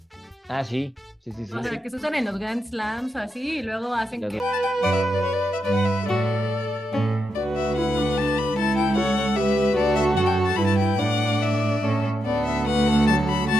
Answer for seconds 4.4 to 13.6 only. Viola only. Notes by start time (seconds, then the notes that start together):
Already playing: B4
5.64 B4
6.07 A4
7.35 F#4
7.76 E4
7.97 D4
8.58 E4
8.97 A4
9.36 G4
9.76 F#4
10.57 E4
10.99 D4
11.83 C#4
12.25 B3
12.66 A3
13.08 F#3
13.49 A3